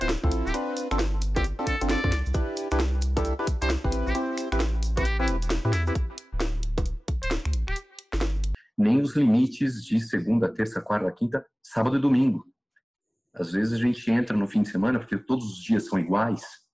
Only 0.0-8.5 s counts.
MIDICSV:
0, 0, Header, 1, 5, 480
1, 0, Start_track
1, 0, Tempo, 451128
1, 576, Time_signature, 4, 2, 24, 8
1, 9094, End_track
2, 0, Start_track
2, 0, Title_t, "Muted trumpet"
2, 0, Program_c, 0, 59
2, 10, Note_on_c, 0, 72, 92
2, 91, Note_off_c, 0, 72, 0
2, 490, Note_on_c, 0, 67, 95
2, 571, Note_off_c, 0, 67, 0
2, 1452, Note_on_c, 0, 67, 101
2, 1532, Note_off_c, 0, 67, 0
2, 1775, Note_on_c, 0, 69, 96
2, 1924, Note_off_c, 0, 69, 0
2, 2017, Note_on_c, 0, 74, 90
2, 2318, Note_off_c, 0, 74, 0
2, 3850, Note_on_c, 0, 72, 100
2, 3931, Note_off_c, 0, 72, 0
2, 4331, Note_on_c, 0, 67, 91
2, 4412, Note_off_c, 0, 67, 0
2, 5290, Note_on_c, 0, 67, 99
2, 5499, Note_off_c, 0, 67, 0
2, 5529, Note_on_c, 0, 64, 91
2, 5611, Note_off_c, 0, 64, 0
2, 6095, Note_on_c, 0, 64, 91
2, 6195, Note_off_c, 0, 64, 0
2, 6249, Note_on_c, 0, 64, 79
2, 6304, Note_off_c, 0, 64, 0
2, 7693, Note_on_c, 0, 72, 90
2, 7773, Note_off_c, 0, 72, 0
2, 8172, Note_on_c, 0, 67, 93
2, 8252, Note_off_c, 0, 67, 0
2, 9094, End_track
3, 0, Start_track
3, 0, Title_t, "Synth stab"
3, 0, Program_c, 1, 62
3, 10, Note_on_c, 1, 60, 78
3, 10, Note_on_c, 1, 64, 68
3, 10, Note_on_c, 1, 65, 71
3, 10, Note_on_c, 1, 71, 84
3, 95, Note_off_c, 1, 60, 0
3, 95, Note_off_c, 1, 64, 0
3, 95, Note_off_c, 1, 65, 0
3, 95, Note_off_c, 1, 71, 0
3, 250, Note_on_c, 1, 60, 85
3, 250, Note_on_c, 1, 64, 76
3, 250, Note_on_c, 1, 65, 76
3, 250, Note_on_c, 1, 69, 86
3, 555, Note_off_c, 1, 60, 0
3, 555, Note_off_c, 1, 64, 0
3, 555, Note_off_c, 1, 65, 0
3, 555, Note_off_c, 1, 69, 0
3, 574, Note_on_c, 1, 60, 80
3, 574, Note_on_c, 1, 62, 75
3, 574, Note_on_c, 1, 65, 71
3, 574, Note_on_c, 1, 71, 92
3, 933, Note_off_c, 1, 60, 0
3, 933, Note_off_c, 1, 62, 0
3, 933, Note_off_c, 1, 65, 0
3, 933, Note_off_c, 1, 71, 0
3, 970, Note_on_c, 1, 60, 84
3, 970, Note_on_c, 1, 62, 74
3, 970, Note_on_c, 1, 65, 76
3, 970, Note_on_c, 1, 69, 92
3, 1055, Note_off_c, 1, 60, 0
3, 1055, Note_off_c, 1, 62, 0
3, 1055, Note_off_c, 1, 65, 0
3, 1055, Note_off_c, 1, 69, 0
3, 1451, Note_on_c, 1, 60, 81
3, 1451, Note_on_c, 1, 62, 77
3, 1451, Note_on_c, 1, 65, 76
3, 1451, Note_on_c, 1, 69, 94
3, 1536, Note_off_c, 1, 60, 0
3, 1536, Note_off_c, 1, 62, 0
3, 1536, Note_off_c, 1, 65, 0
3, 1536, Note_off_c, 1, 69, 0
3, 1690, Note_on_c, 1, 69, 93
3, 1691, Note_on_c, 1, 60, 86
3, 1691, Note_on_c, 1, 62, 77
3, 1691, Note_on_c, 1, 65, 76
3, 1869, Note_off_c, 1, 60, 0
3, 1869, Note_off_c, 1, 62, 0
3, 1869, Note_off_c, 1, 65, 0
3, 1869, Note_off_c, 1, 69, 0
3, 1930, Note_on_c, 1, 60, 97
3, 1930, Note_on_c, 1, 62, 89
3, 1930, Note_on_c, 1, 65, 91
3, 1930, Note_on_c, 1, 69, 104
3, 2133, Note_off_c, 1, 60, 0
3, 2133, Note_off_c, 1, 62, 0
3, 2133, Note_off_c, 1, 65, 0
3, 2133, Note_off_c, 1, 69, 0
3, 2169, Note_on_c, 1, 60, 79
3, 2169, Note_on_c, 1, 62, 70
3, 2169, Note_on_c, 1, 65, 72
3, 2169, Note_on_c, 1, 69, 84
3, 2244, Note_off_c, 1, 60, 0
3, 2244, Note_off_c, 1, 62, 0
3, 2244, Note_off_c, 1, 65, 0
3, 2245, Note_off_c, 1, 69, 0
3, 2493, Note_on_c, 1, 71, 84
3, 2494, Note_on_c, 1, 62, 80
3, 2494, Note_on_c, 1, 64, 68
3, 2494, Note_on_c, 1, 67, 71
3, 2853, Note_off_c, 1, 62, 0
3, 2853, Note_off_c, 1, 64, 0
3, 2853, Note_off_c, 1, 67, 0
3, 2853, Note_off_c, 1, 71, 0
3, 2890, Note_on_c, 1, 62, 97
3, 2890, Note_on_c, 1, 64, 91
3, 2890, Note_on_c, 1, 67, 90
3, 2890, Note_on_c, 1, 71, 107
3, 2975, Note_off_c, 1, 62, 0
3, 2975, Note_off_c, 1, 64, 0
3, 2975, Note_off_c, 1, 67, 0
3, 2975, Note_off_c, 1, 71, 0
3, 3368, Note_on_c, 1, 62, 97
3, 3369, Note_on_c, 1, 64, 88
3, 3369, Note_on_c, 1, 67, 91
3, 3369, Note_on_c, 1, 69, 109
3, 3548, Note_off_c, 1, 62, 0
3, 3548, Note_off_c, 1, 64, 0
3, 3548, Note_off_c, 1, 67, 0
3, 3548, Note_off_c, 1, 69, 0
3, 3608, Note_on_c, 1, 67, 80
3, 3609, Note_on_c, 1, 62, 84
3, 3609, Note_on_c, 1, 64, 80
3, 3609, Note_on_c, 1, 71, 92
3, 3694, Note_off_c, 1, 67, 0
3, 3695, Note_off_c, 1, 62, 0
3, 3695, Note_off_c, 1, 64, 0
3, 3695, Note_off_c, 1, 71, 0
3, 3849, Note_on_c, 1, 72, 82
3, 3850, Note_on_c, 1, 62, 78
3, 3850, Note_on_c, 1, 64, 72
3, 3850, Note_on_c, 1, 67, 69
3, 3935, Note_off_c, 1, 62, 0
3, 3935, Note_off_c, 1, 64, 0
3, 3935, Note_off_c, 1, 67, 0
3, 3935, Note_off_c, 1, 72, 0
3, 4089, Note_on_c, 1, 67, 74
3, 4090, Note_on_c, 1, 60, 82
3, 4090, Note_on_c, 1, 64, 75
3, 4090, Note_on_c, 1, 71, 92
3, 4394, Note_off_c, 1, 67, 0
3, 4395, Note_off_c, 1, 60, 0
3, 4395, Note_off_c, 1, 64, 0
3, 4395, Note_off_c, 1, 71, 0
3, 4414, Note_on_c, 1, 60, 80
3, 4414, Note_on_c, 1, 64, 77
3, 4414, Note_on_c, 1, 67, 72
3, 4414, Note_on_c, 1, 72, 88
3, 4773, Note_off_c, 1, 60, 0
3, 4773, Note_off_c, 1, 64, 0
3, 4773, Note_off_c, 1, 67, 0
3, 4773, Note_off_c, 1, 72, 0
3, 4810, Note_on_c, 1, 71, 94
3, 4811, Note_on_c, 1, 60, 86
3, 4811, Note_on_c, 1, 64, 77
3, 4811, Note_on_c, 1, 67, 77
3, 4895, Note_off_c, 1, 60, 0
3, 4895, Note_off_c, 1, 67, 0
3, 4895, Note_off_c, 1, 71, 0
3, 4896, Note_off_c, 1, 64, 0
3, 5289, Note_on_c, 1, 67, 77
3, 5290, Note_on_c, 1, 60, 79
3, 5290, Note_on_c, 1, 64, 76
3, 5290, Note_on_c, 1, 71, 90
3, 5375, Note_off_c, 1, 60, 0
3, 5375, Note_off_c, 1, 64, 0
3, 5375, Note_off_c, 1, 67, 0
3, 5375, Note_off_c, 1, 71, 0
3, 5528, Note_on_c, 1, 67, 75
3, 5529, Note_on_c, 1, 60, 84
3, 5529, Note_on_c, 1, 64, 77
3, 5529, Note_on_c, 1, 71, 95
3, 5708, Note_off_c, 1, 60, 0
3, 5708, Note_off_c, 1, 64, 0
3, 5708, Note_off_c, 1, 67, 0
3, 5708, Note_off_c, 1, 71, 0
3, 6010, Note_on_c, 1, 60, 73
3, 6010, Note_on_c, 1, 64, 71
3, 6010, Note_on_c, 1, 67, 67
3, 6010, Note_on_c, 1, 71, 81
3, 6095, Note_off_c, 1, 60, 0
3, 6095, Note_off_c, 1, 64, 0
3, 6095, Note_off_c, 1, 67, 0
3, 6095, Note_off_c, 1, 71, 0
3, 6250, Note_on_c, 1, 60, 80
3, 6250, Note_on_c, 1, 64, 76
3, 6250, Note_on_c, 1, 67, 73
3, 6250, Note_on_c, 1, 71, 87
3, 6322, Note_off_c, 1, 60, 0
3, 6322, Note_off_c, 1, 64, 0
3, 6322, Note_off_c, 1, 67, 0
3, 6322, Note_off_c, 1, 71, 0
3, 9094, End_track
4, 0, Start_track
4, 0, Title_t, "Sub bass"
4, 0, Program_c, 2, 38
4, 11, Note_on_c, 2, 26, 81
4, 169, Note_off_c, 2, 26, 0
4, 250, Note_on_c, 2, 38, 98
4, 335, Note_on_c, 2, 33, 88
4, 351, Note_off_c, 2, 38, 0
4, 450, Note_off_c, 2, 33, 0
4, 491, Note_on_c, 2, 26, 88
4, 553, Note_off_c, 2, 26, 0
4, 970, Note_on_c, 2, 31, 98
4, 1625, Note_off_c, 2, 31, 0
4, 1930, Note_on_c, 2, 31, 81
4, 2088, Note_off_c, 2, 31, 0
4, 2170, Note_on_c, 2, 43, 104
4, 2255, Note_on_c, 2, 36, 91
4, 2271, Note_off_c, 2, 43, 0
4, 2369, Note_off_c, 2, 36, 0
4, 2410, Note_on_c, 2, 36, 86
4, 2473, Note_off_c, 2, 36, 0
4, 2891, Note_on_c, 2, 36, 99
4, 3545, Note_off_c, 2, 36, 0
4, 3849, Note_on_c, 2, 36, 86
4, 4008, Note_off_c, 2, 36, 0
4, 4090, Note_on_c, 2, 31, 101
4, 4173, Note_on_c, 2, 33, 88
4, 4189, Note_off_c, 2, 31, 0
4, 4289, Note_off_c, 2, 33, 0
4, 4329, Note_on_c, 2, 33, 86
4, 4392, Note_off_c, 2, 33, 0
4, 4809, Note_on_c, 2, 33, 96
4, 5615, Note_on_c, 2, 28, 108
4, 5631, Note_off_c, 2, 33, 0
4, 5945, Note_off_c, 2, 28, 0
4, 6009, Note_on_c, 2, 45, 102
4, 6095, Note_on_c, 2, 40, 81
4, 6111, Note_off_c, 2, 45, 0
4, 6290, Note_off_c, 2, 40, 0
4, 6730, Note_on_c, 2, 26, 96
4, 7385, Note_off_c, 2, 26, 0
4, 7691, Note_on_c, 2, 26, 79
4, 7848, Note_off_c, 2, 26, 0
4, 7931, Note_on_c, 2, 38, 95
4, 8014, Note_on_c, 2, 33, 86
4, 8030, Note_off_c, 2, 38, 0
4, 8129, Note_off_c, 2, 33, 0
4, 8170, Note_on_c, 2, 26, 86
4, 8233, Note_off_c, 2, 26, 0
4, 8651, Note_on_c, 2, 31, 95
4, 9094, Note_off_c, 2, 31, 0
4, 9094, End_track
5, 0, Start_track
5, 0, Title_t, "Drums"
5, 12, Note_on_c, 9, 42, 70
5, 17, Note_on_c, 9, 82, 49
5, 96, Note_off_c, 9, 42, 0
5, 96, Note_on_c, 9, 38, 123
5, 96, Note_on_c, 9, 42, 69
5, 102, Note_off_c, 9, 82, 0
5, 102, Note_on_c, 9, 82, 38
5, 203, Note_off_c, 9, 38, 0
5, 203, Note_off_c, 9, 42, 0
5, 209, Note_off_c, 9, 82, 0
5, 251, Note_on_c, 9, 36, 62
5, 334, Note_on_c, 9, 82, 85
5, 335, Note_on_c, 9, 42, 85
5, 357, Note_off_c, 9, 36, 0
5, 441, Note_off_c, 9, 82, 0
5, 442, Note_off_c, 9, 42, 0
5, 498, Note_on_c, 9, 82, 52
5, 576, Note_on_c, 9, 42, 73
5, 579, Note_off_c, 9, 82, 0
5, 579, Note_on_c, 9, 82, 36
5, 682, Note_off_c, 9, 42, 0
5, 686, Note_off_c, 9, 82, 0
5, 815, Note_on_c, 9, 42, 106
5, 821, Note_on_c, 9, 82, 96
5, 922, Note_off_c, 9, 42, 0
5, 927, Note_off_c, 9, 82, 0
5, 972, Note_on_c, 9, 26, 68
5, 972, Note_on_c, 9, 42, 39
5, 973, Note_on_c, 9, 82, 54
5, 1056, Note_off_c, 9, 42, 0
5, 1056, Note_on_c, 9, 38, 115
5, 1056, Note_on_c, 9, 42, 67
5, 1056, Note_on_c, 9, 60, 62
5, 1060, Note_off_c, 9, 82, 0
5, 1060, Note_on_c, 9, 82, 39
5, 1078, Note_off_c, 9, 26, 0
5, 1163, Note_off_c, 9, 38, 0
5, 1163, Note_off_c, 9, 42, 0
5, 1163, Note_off_c, 9, 60, 0
5, 1167, Note_off_c, 9, 82, 0
5, 1293, Note_on_c, 9, 82, 82
5, 1296, Note_on_c, 9, 42, 95
5, 1400, Note_off_c, 9, 82, 0
5, 1402, Note_off_c, 9, 42, 0
5, 1448, Note_on_c, 9, 82, 51
5, 1451, Note_on_c, 9, 36, 108
5, 1451, Note_on_c, 9, 42, 73
5, 1451, Note_on_c, 9, 60, 86
5, 1536, Note_off_c, 9, 42, 0
5, 1536, Note_on_c, 9, 42, 70
5, 1538, Note_off_c, 9, 82, 0
5, 1538, Note_on_c, 9, 82, 39
5, 1557, Note_off_c, 9, 36, 0
5, 1558, Note_off_c, 9, 60, 0
5, 1642, Note_off_c, 9, 42, 0
5, 1645, Note_off_c, 9, 82, 0
5, 1775, Note_on_c, 9, 36, 63
5, 1775, Note_on_c, 9, 42, 104
5, 1777, Note_on_c, 9, 82, 84
5, 1881, Note_off_c, 9, 36, 0
5, 1882, Note_off_c, 9, 42, 0
5, 1883, Note_off_c, 9, 82, 0
5, 1923, Note_on_c, 9, 82, 48
5, 1931, Note_on_c, 9, 42, 74
5, 2014, Note_off_c, 9, 82, 0
5, 2014, Note_on_c, 9, 82, 36
5, 2016, Note_off_c, 9, 42, 0
5, 2016, Note_on_c, 9, 38, 119
5, 2016, Note_on_c, 9, 42, 72
5, 2120, Note_off_c, 9, 82, 0
5, 2122, Note_off_c, 9, 38, 0
5, 2122, Note_off_c, 9, 42, 0
5, 2171, Note_on_c, 9, 36, 105
5, 2256, Note_on_c, 9, 26, 31
5, 2256, Note_on_c, 9, 38, 57
5, 2256, Note_on_c, 9, 42, 91
5, 2260, Note_on_c, 9, 82, 91
5, 2277, Note_off_c, 9, 36, 0
5, 2362, Note_off_c, 9, 26, 0
5, 2362, Note_off_c, 9, 38, 0
5, 2362, Note_off_c, 9, 42, 0
5, 2367, Note_off_c, 9, 82, 0
5, 2404, Note_on_c, 9, 82, 52
5, 2486, Note_off_c, 9, 82, 0
5, 2486, Note_on_c, 9, 82, 42
5, 2495, Note_on_c, 9, 36, 116
5, 2496, Note_on_c, 9, 42, 71
5, 2592, Note_off_c, 9, 82, 0
5, 2601, Note_off_c, 9, 36, 0
5, 2602, Note_off_c, 9, 42, 0
5, 2733, Note_on_c, 9, 82, 97
5, 2735, Note_on_c, 9, 42, 103
5, 2839, Note_off_c, 9, 82, 0
5, 2841, Note_off_c, 9, 42, 0
5, 2884, Note_on_c, 9, 82, 52
5, 2891, Note_on_c, 9, 26, 71
5, 2976, Note_on_c, 9, 38, 116
5, 2976, Note_on_c, 9, 42, 68
5, 2976, Note_on_c, 9, 60, 61
5, 2978, Note_off_c, 9, 82, 0
5, 2978, Note_on_c, 9, 82, 37
5, 2997, Note_off_c, 9, 26, 0
5, 3082, Note_off_c, 9, 38, 0
5, 3082, Note_off_c, 9, 42, 0
5, 3082, Note_off_c, 9, 60, 0
5, 3085, Note_off_c, 9, 82, 0
5, 3208, Note_on_c, 9, 82, 95
5, 3215, Note_on_c, 9, 42, 100
5, 3314, Note_off_c, 9, 82, 0
5, 3322, Note_off_c, 9, 42, 0
5, 3370, Note_on_c, 9, 36, 106
5, 3371, Note_on_c, 9, 42, 73
5, 3371, Note_on_c, 9, 60, 88
5, 3372, Note_on_c, 9, 82, 54
5, 3456, Note_off_c, 9, 42, 0
5, 3456, Note_on_c, 9, 42, 68
5, 3458, Note_off_c, 9, 82, 0
5, 3458, Note_on_c, 9, 82, 42
5, 3477, Note_off_c, 9, 36, 0
5, 3477, Note_off_c, 9, 60, 0
5, 3562, Note_off_c, 9, 42, 0
5, 3565, Note_off_c, 9, 82, 0
5, 3695, Note_on_c, 9, 36, 108
5, 3695, Note_on_c, 9, 42, 107
5, 3697, Note_on_c, 9, 82, 89
5, 3801, Note_off_c, 9, 36, 0
5, 3801, Note_off_c, 9, 42, 0
5, 3803, Note_off_c, 9, 82, 0
5, 3848, Note_on_c, 9, 82, 43
5, 3851, Note_on_c, 9, 42, 73
5, 3935, Note_off_c, 9, 42, 0
5, 3935, Note_on_c, 9, 38, 120
5, 3935, Note_on_c, 9, 42, 73
5, 3936, Note_off_c, 9, 82, 0
5, 3936, Note_on_c, 9, 82, 42
5, 4041, Note_off_c, 9, 38, 0
5, 4041, Note_off_c, 9, 42, 0
5, 4042, Note_off_c, 9, 82, 0
5, 4090, Note_on_c, 9, 36, 59
5, 4172, Note_on_c, 9, 82, 87
5, 4175, Note_on_c, 9, 42, 94
5, 4197, Note_off_c, 9, 36, 0
5, 4279, Note_off_c, 9, 82, 0
5, 4281, Note_off_c, 9, 42, 0
5, 4331, Note_on_c, 9, 82, 50
5, 4413, Note_off_c, 9, 82, 0
5, 4413, Note_on_c, 9, 82, 37
5, 4415, Note_on_c, 9, 42, 71
5, 4519, Note_off_c, 9, 82, 0
5, 4522, Note_off_c, 9, 42, 0
5, 4656, Note_on_c, 9, 26, 31
5, 4656, Note_on_c, 9, 42, 107
5, 4657, Note_on_c, 9, 82, 92
5, 4762, Note_off_c, 9, 26, 0
5, 4762, Note_off_c, 9, 42, 0
5, 4764, Note_off_c, 9, 82, 0
5, 4812, Note_on_c, 9, 26, 68
5, 4812, Note_on_c, 9, 42, 40
5, 4818, Note_on_c, 9, 82, 49
5, 4895, Note_off_c, 9, 42, 0
5, 4895, Note_on_c, 9, 38, 114
5, 4895, Note_on_c, 9, 42, 65
5, 4895, Note_on_c, 9, 60, 62
5, 4900, Note_off_c, 9, 82, 0
5, 4900, Note_on_c, 9, 82, 42
5, 4918, Note_off_c, 9, 26, 0
5, 5002, Note_off_c, 9, 38, 0
5, 5002, Note_off_c, 9, 42, 0
5, 5002, Note_off_c, 9, 60, 0
5, 5006, Note_off_c, 9, 82, 0
5, 5136, Note_on_c, 9, 42, 98
5, 5146, Note_on_c, 9, 82, 88
5, 5242, Note_off_c, 9, 42, 0
5, 5252, Note_off_c, 9, 82, 0
5, 5291, Note_on_c, 9, 36, 101
5, 5292, Note_on_c, 9, 42, 74
5, 5292, Note_on_c, 9, 60, 82
5, 5293, Note_on_c, 9, 82, 55
5, 5368, Note_off_c, 9, 82, 0
5, 5368, Note_on_c, 9, 82, 34
5, 5375, Note_off_c, 9, 42, 0
5, 5375, Note_on_c, 9, 42, 68
5, 5397, Note_off_c, 9, 36, 0
5, 5398, Note_off_c, 9, 60, 0
5, 5474, Note_off_c, 9, 82, 0
5, 5482, Note_off_c, 9, 42, 0
5, 5613, Note_on_c, 9, 82, 89
5, 5615, Note_on_c, 9, 42, 113
5, 5720, Note_off_c, 9, 82, 0
5, 5721, Note_off_c, 9, 42, 0
5, 5768, Note_on_c, 9, 82, 47
5, 5771, Note_on_c, 9, 42, 69
5, 5848, Note_off_c, 9, 82, 0
5, 5848, Note_on_c, 9, 82, 38
5, 5855, Note_off_c, 9, 42, 0
5, 5855, Note_on_c, 9, 38, 125
5, 5855, Note_on_c, 9, 42, 71
5, 5955, Note_off_c, 9, 82, 0
5, 5961, Note_off_c, 9, 38, 0
5, 5961, Note_off_c, 9, 42, 0
5, 6096, Note_on_c, 9, 26, 31
5, 6096, Note_on_c, 9, 38, 57
5, 6096, Note_on_c, 9, 42, 99
5, 6096, Note_on_c, 9, 82, 81
5, 6202, Note_off_c, 9, 26, 0
5, 6202, Note_off_c, 9, 38, 0
5, 6202, Note_off_c, 9, 42, 0
5, 6202, Note_off_c, 9, 82, 0
5, 6244, Note_on_c, 9, 82, 52
5, 6335, Note_on_c, 9, 36, 114
5, 6335, Note_on_c, 9, 42, 64
5, 6351, Note_off_c, 9, 82, 0
5, 6441, Note_off_c, 9, 36, 0
5, 6441, Note_off_c, 9, 42, 0
5, 6574, Note_on_c, 9, 42, 102
5, 6681, Note_off_c, 9, 42, 0
5, 6815, Note_on_c, 9, 38, 114
5, 6815, Note_on_c, 9, 42, 60
5, 6815, Note_on_c, 9, 60, 56
5, 6921, Note_off_c, 9, 38, 0
5, 6921, Note_off_c, 9, 42, 0
5, 6921, Note_off_c, 9, 60, 0
5, 7055, Note_on_c, 9, 42, 105
5, 7161, Note_off_c, 9, 42, 0
5, 7211, Note_on_c, 9, 36, 106
5, 7211, Note_on_c, 9, 42, 67
5, 7211, Note_on_c, 9, 60, 75
5, 7295, Note_off_c, 9, 42, 0
5, 7295, Note_on_c, 9, 42, 62
5, 7317, Note_off_c, 9, 36, 0
5, 7317, Note_off_c, 9, 60, 0
5, 7401, Note_off_c, 9, 42, 0
5, 7535, Note_on_c, 9, 36, 103
5, 7535, Note_on_c, 9, 42, 106
5, 7641, Note_off_c, 9, 42, 0
5, 7642, Note_off_c, 9, 36, 0
5, 7691, Note_on_c, 9, 42, 67
5, 7777, Note_off_c, 9, 42, 0
5, 7777, Note_on_c, 9, 38, 116
5, 7777, Note_on_c, 9, 42, 66
5, 7883, Note_off_c, 9, 38, 0
5, 7883, Note_off_c, 9, 42, 0
5, 7932, Note_on_c, 9, 26, 73
5, 8016, Note_on_c, 9, 42, 100
5, 8038, Note_off_c, 9, 26, 0
5, 8123, Note_off_c, 9, 42, 0
5, 8173, Note_on_c, 9, 26, 67
5, 8258, Note_on_c, 9, 42, 64
5, 8279, Note_off_c, 9, 26, 0
5, 8364, Note_off_c, 9, 42, 0
5, 8497, Note_on_c, 9, 42, 102
5, 8604, Note_off_c, 9, 42, 0
5, 8653, Note_on_c, 9, 38, 63
5, 8737, Note_off_c, 9, 38, 0
5, 8737, Note_on_c, 9, 38, 112
5, 8737, Note_on_c, 9, 42, 58
5, 8737, Note_on_c, 9, 60, 54
5, 8843, Note_off_c, 9, 38, 0
5, 8843, Note_off_c, 9, 42, 0
5, 8843, Note_off_c, 9, 60, 0
5, 8977, Note_on_c, 9, 42, 106
5, 9084, Note_off_c, 9, 42, 0
5, 9094, End_track
0, 0, End_of_file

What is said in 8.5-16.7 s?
nem os limites de segunda, terça, quarta, quinta, sábado e domingo. Às vezes a gente entra no fim de semana porque todos os dias são iguais,